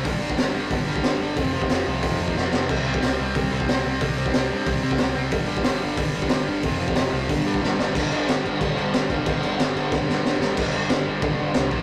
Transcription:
<<
  \new Staff \with { instrumentName = "Distorted electric guitar" } { \clef bass \time 4/4 \key g \mixolydian \tempo 4 = 182 <g, d g>8 <g, d g>8 <g, d g>8 <g, d g>8 <g, d g>8 <g, d g>8 <g, d g>8 <g, d g>8 | <f, c f>8 <f, c f>8 <f, c f>8 <f, c f>8 <f, c f>8 <f, c f>8 <f, c f>8 <f, c f>8 | <c g c'>8 <c g c'>8 <c g c'>8 <c g c'>8 <c g c'>8 <c g c'>8 <c g c'>8 <c g c'>8 | <c g c'>8 <c g c'>8 <c g c'>8 <c g c'>8 <c g c'>8 <c g c'>8 <c g c'>8 <c g c'>8 |
<g, d g>8 <g, d g>8 <g, d g>8 <g, d g>8 <g, d g>8 <g, d g>8 <g, d g>8 <g, d g>8 | <f, c f>8 <f, c f>8 <f, c f>8 <f, c f>8 <g, d g>8 <g, d g>8 <g, d g>8 <g, d g>8 | <g, d g>8 <g, d g>8 <g, d g>8 <g, d g>8 <g, d g>8 <g, d g>8 <g, d g>8 <g, d g>8 | <g, d g>8 <g, d g>8 <g, d g>8 <g, d g>8 <g, d g>8 <g, d g>8 <g, d g>8 <g, d g>8 |
<g, d g>2 <g, d g>4. <bes, f bes>8 | }
  \new Staff \with { instrumentName = "Picked electric bass" } { \clef bass \time 4/4 \key g \mixolydian g,,4 g,,8 g,,8 g,,8 g,,8 g,,8 g,,8 | f,,4 f,,8 c,8 f,,8 f,8 f,,8 f,,8 | c,4 c,8 c,8 c,8 c,8 c,8 c,8 | c,4 c,8 g,8 c,8 c8 c,8 c,8 |
g,,4 g,,8 g,,8 g,,8 g,,8 g,,8 g,,8 | f,,4 f,,8 c,8 g,,8 g,8 g,,8 g,,8 | g,,8 g,,8 g,,8 g,,8 g,,8 g,,8 g,,8 g,,8 | g,,8 g,,8 g,,8 g,,8 g,,8 g,,8 g,,8 g,,8 |
g,,8 g,,8 g,,8 g,,8 g,,8 g,,8 c,8 bes,,8 | }
  \new DrumStaff \with { instrumentName = "Drums" } \drummode { \time 4/4 <hho bd>8. bd16 <hho sn>4 <hho bd>8. bd16 <hho sn>4 | <hho bd>8. bd16 <hho sn>4 <hho bd>8. bd16 sn8 sn8 | <cymc bd>8. bd16 <hho sn>4 <hho bd>8. bd16 <hho sn>4 | <hho bd>8. bd16 <hho sn>4 <hho bd>8. bd16 <hho sn>4 |
<hho bd>8. bd16 <hho sn>4 <hho bd>8. bd16 <hho sn>4 | <hho bd>8. bd16 <hho sn>4 <hho bd>8. bd16 sn8 sn8 | <cymc bd>8 cymc8 <cymc sn>8 cymc8 <cymc bd>8 cymc8 <cymc sn>8 <cymc bd>8 | <cymc bd>8 cymc8 <cymc sn>8 cymc8 <bd sn>8 sn8 sn8 sn8 |
<cymc bd>4 <cymc sn>4 <cymc bd>4 <cymc sn>8 bd8 | }
>>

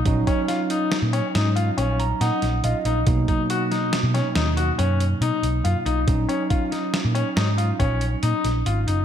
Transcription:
<<
  \new Staff \with { instrumentName = "Grand piano" } { \time 7/4 \key dis \minor \tempo 4 = 140 r8 cis'8 eis'8 dis'4 cis'8 dis'8 eis'8 cis'4 dis'4 eis'8 dis'8 | r8 dis'8 fis'8 dis'4 cis'8 dis'8 fis'8 cis'4 dis'4 eis'8 dis'8 | r8 cis'8 eis'8 dis'4 cis'8 dis'8 eis'8 cis'4 dis'4 eis'8 dis'8 | }
  \new Staff \with { instrumentName = "Tine electric piano" } { \time 7/4 \key dis \minor r1 r8 ais''8 fis''4 dis''4 | r1. r4 | r1. r4 | }
  \new Staff \with { instrumentName = "Tine electric piano" } { \time 7/4 \key dis \minor <fis cis' dis'>1.~ <fis cis' dis'>4 | <b, fis ais dis'>1.~ <b, fis ais dis'>4 | <fis cis' dis'>1.~ <fis cis' dis'>4 | }
  \new Staff \with { instrumentName = "Picked electric bass" } { \clef bass \time 7/4 \key dis \minor ais,,8 r4. r16 ais,8 r16 gis,4 ais,,4 ais,16 r16 ais,,8 ais,,16 r16 ais,,8 | b,,8 r4. r16 b,8 r16 dis,4 fis,4 b,16 r16 b,,8 fis,16 r16 b,,8 | ais,,8 r4. r16 ais,8 r16 gis,4 ais,,4 ais,16 r16 ais,,8 gis,,8 fis,,8 | }
  \new DrumStaff \with { instrumentName = "Drums" } \drummode { \time 7/4 <hh bd>8 <hh bd>8 <hh sn>8 hh8 <hh sn>8 hh8 <hh sn>8 hh8 hh8 hh8 <hh sn>8 <hh sn>8 hh8 hh8 | <hh bd>8 <hh bd>8 hh8 <hh sn>8 <hh sn>8 <hh sn>8 <hh sn>8 hh8 hh8 hh8 hh8 hh8 hh8 hh8 | <hh bd>8 hh8 <hh bd>8 <hh sn>8 <hh sn>8 hh8 <hh sn>8 hh8 <hh bd>8 hh8 hh8 <hh sn>8 hh8 hh8 | }
>>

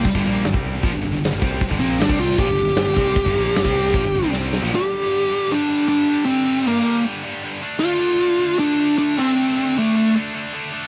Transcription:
<<
  \new Staff \with { instrumentName = "Lead electric guitar" } { \time 4/4 \key g \minor \tempo 4 = 155 g4 r2. | r8 c'8 d'8 f'8 g'2~ | g'2. r4 | g'2 d'4 d'4 |
c'4 bes4 r2 | f'2 d'4 d'8 c'8~ | c'4 a4 r2 | }
  \new Staff \with { instrumentName = "Distorted electric guitar" } { \clef bass \time 4/4 \key g \minor r16 <g, d>16 <bes, f bes>8 <g, d>16 <c g c'>8. <bes, f>16 <g, d>16 <g, d>16 <g, d>8 <g, d>16 <c g c'>8 | r16 <g, d>16 <bes, f bes>8 <g, d>16 <c g c'>8. <bes, f>16 <g, d>16 <g, d>16 <g, d>8 <g, d>16 <c g c'>8 | r16 <g, d>16 <bes, f bes>8 <g, d>16 <c g c'>8. <bes, f>16 <g, d>16 <g, d>16 <c g c'>4 <bes, f>16 | <g, d g>8 <g, d g>8 <g, d g>8 <g, d g>8 <g, d g>8 <g, d g>8 <g, d g>8 <g, d g>8 |
<g, d g>8 <g, d g>8 <g, d g>8 <g, d g>8 <g, d g>8 <g, d g>8 <g, d g>8 <d a d'>8 | <d a d'>8 <d a d'>8 <d a d'>8 <d a d'>8 <d a d'>8 <d a d'>8 <d a d'>8 <d a d'>8 | <d a d'>8 <d a d'>8 <d a d'>8 <d a d'>8 <d a d'>8 <d a d'>8 <d a d'>8 <d a d'>8 | }
  \new Staff \with { instrumentName = "Distorted electric guitar" } { \clef bass \time 4/4 \key g \minor r16 <g, d>16 <bes, f bes>8 <g, d>16 <c g c'>8. <bes, f>16 <g, d>16 <g, d>16 <g, d>8 <g, d>16 <c g c'>8 | r16 <g, d>16 <bes, f bes>8 <g, d>16 <c g c'>8. <bes, f>16 <g, d>16 <g, d>16 <g, d>8 <g, d>16 <c g c'>8 | r16 <g, d>16 <bes, f bes>8 <g, d>16 <c g c'>8. <bes, f>16 <g, d>16 <g, d>16 <c g c'>4 <bes, f>16 | r1 |
r1 | r1 | r1 | }
  \new Staff \with { instrumentName = "Distorted electric guitar" } { \clef bass \time 4/4 \key g \minor r16 <g, d>16 <bes, f bes>8 <g, d>16 <c g c'>8. <bes, f>16 <g, d>16 <g, d>16 <g, d>8 <g, d>16 <c g c'>8 | r16 <g, d>16 <bes, f bes>8 <g, d>16 <c g c'>8. <bes, f>16 <g, d>16 <g, d>16 <g, d>8 <g, d>16 <c g c'>8 | r16 <g, d>16 <bes, f bes>8 <g, d>16 <c g c'>8. <bes, f>16 <g, d>16 <g, d>16 <c g c'>4 <bes, f>16 | r1 |
r1 | r1 | r1 | }
  \new Staff \with { instrumentName = "Picked electric bass" } { \clef bass \time 4/4 \key g \minor r16 g,,16 bes,,8 g,,16 c,8. bes,,16 g,,16 g,,16 g,,8 g,,16 c,8 | r16 g,,16 bes,,8 g,,16 c,8. bes,,16 g,,16 g,,16 g,,8 g,,16 c,8 | r16 g,,16 bes,,8 g,,16 c,8. bes,,16 g,,16 g,,16 c,4 bes,,16 | r1 |
r1 | r1 | r1 | }
  \new DrumStaff \with { instrumentName = "Drums" } \drummode { \time 4/4 <hho bd>16 bd16 hho8 <hho sn>16 bd16 hho16 sn16 <hho bd>8 hho16 sn16 <hho sn>8 <hho bd>8 | <hho bd>16 bd16 hho8 <hho sn>16 bd16 hho8 <hho bd>8 hho16 sn16 <hho sn>8 <hho bd>8 | <hho bd>16 bd16 hho8 <hho sn>16 bd16 hho8 <hho bd>8 hho16 sn16 sn8 sn8 | r4 r4 r4 r4 |
r4 r4 r4 r4 | r4 r4 r4 r4 | r4 r4 r4 r4 | }
>>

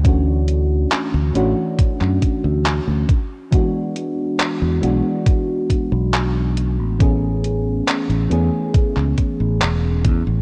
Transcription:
<<
  \new Staff \with { instrumentName = "FM electric piano" } { \time 4/4 \key a \major \tempo 4 = 69 <e a cis' d' fis'>4. <e a cis' d' fis'>2 r8 | <e gis b d' fis'>4. <e gis b d' fis'>2~ <e gis b d' fis'>8 | <e a b cis' gis'>4. <e a b cis' gis'>2~ <e a b cis' gis'>8 | }
  \new Staff \with { instrumentName = "Fingered electric bass" } { \clef bass \time 4/4 \key a \major d,4 r16 d,16 a,,16 r8 fis,16 r16 d,8 d,16 r8 | r4 r16 e,16 b,,16 r4 b,,4 a,,16~ | a,,4 r16 a,,16 e,16 r8 cis,16 r16 a,,16 e,,8 e,16 a,,16 | }
  \new DrumStaff \with { instrumentName = "Drums" } \drummode { \time 4/4 <hh bd>8 hh8 <hc hh>8 hh8 <hh bd>16 hc16 <hh bd>8 <hc hh>8 <hh bd>8 | <hh bd>8 hh8 <hc hh>8 hh8 <hh bd>8 <hh bd>8 <hc hh>8 hh8 | <hh bd>8 hh8 <hc hh>16 hh16 hh8 <hh bd>16 hc16 <hh bd>8 <hc hh>8 <hh bd>8 | }
>>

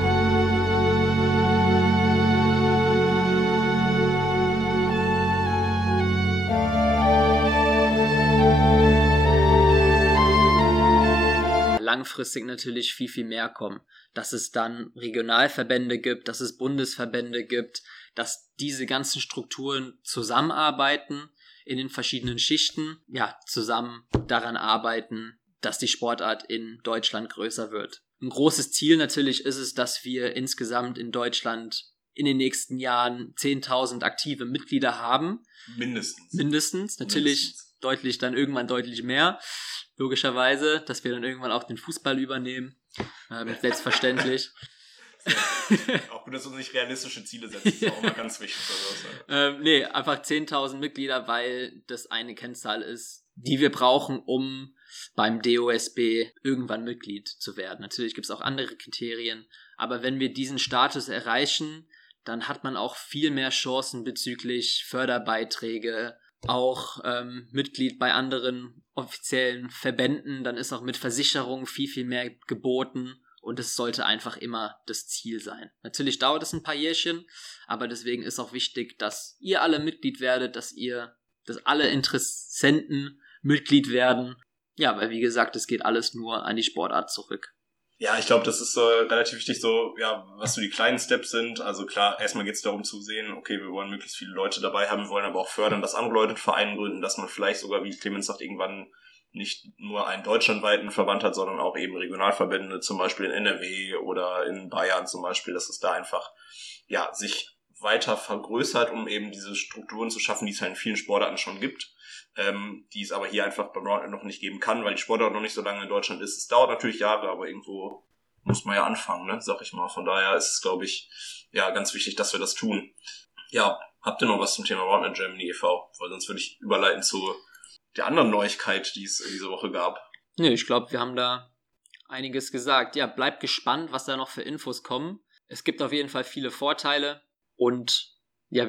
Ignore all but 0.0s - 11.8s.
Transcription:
<<
  \new Staff \with { instrumentName = "Violin section" } { \time 12/8 \key fis \minor \tempo 4. = 41 fis''1~ fis''8 a''8 gis''8 fis''8 | \key d \minor f''8 g''8 a''8 a''8 g''8 a''8 bes''8 a''8 c'''8 bes''8 a''8 f''8 | }
  \new Staff \with { instrumentName = "Viola section" } { \time 12/8 \key fis \minor <a fis'>1. | \key d \minor d''4. a'4. g'4. f'4. | }
  \new Staff \with { instrumentName = "Violin section" } { \time 12/8 \key fis \minor << { a'1~ a'4~ a'16 r8. | \key d \minor a'1. | } \\ { r1. | a16 a16 a16 a16 a16 a16 a16 a16 a16 a16 a16 a16 a16 a16 a16 a16 a16 a16 a16 a16 a16 a16 a16 a16 | } >> }
  \new Staff \with { instrumentName = "Cello section" } { \clef bass \time 12/8 \key fis \minor fis,1. | \key d \minor d,1. | }
  \new Staff \with { instrumentName = "Double bass section" } { \clef bass \time 12/8 \key fis \minor fis,,1. | \key d \minor d,1. | }
>>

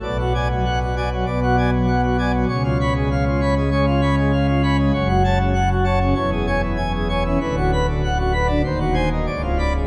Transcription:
<<
  \new Staff \with { instrumentName = "Pipe organ" } { \time 4/4 \key cis \phrygian \tempo 4 = 97 d''16 fis'16 <d'' gis''>16 fis16 fis''16 fis'16 <d'' gis''>16 fis16 d''16 fis'16 <d'' gis''>16 fis16 fis''16 fis'16 <d'' gis''>16 fis16 | cis''16 eis'16 <cis'' b''>16 gis16 eis''16 eis'16 <cis'' b''>16 gis16 cis''16 eis'16 <cis'' b''>16 gis16 eis''16 eis'16 <cis'' b''>16 gis16 | cis''16 fis'16 <cis'' a''>16 cis16 fis''16 fis'16 <cis'' a''>16 cis16 cis''16 gis'16 <cis'' gis''>16 e16 gis''16 gis'16 <cis'' gis''>16 e16 | b'16 fis'16 <b' b''>16 d16 fis''16 fis'16 <b' b''>16 d16 bis'16 fis'16 <bis' gis''>16 dis16 d''16 eis'16 <d'' b''>16 gis,16 | }
  \new Staff \with { instrumentName = "Pipe organ" } { \clef bass \time 4/4 \key cis \phrygian << { b,2 b,2 | cis2 gis16 r4. r16 | fis,4.~ fis,16 cis'16 e,4.~ e,16 cis'16 | d,4.~ d,16 d'16 dis,4 cis,4 | } \\ { b,,2 b,,2 | cis,1 | fis,,2 e,,2 | d,,2 dis,,4 cis,,4 | } >> }
>>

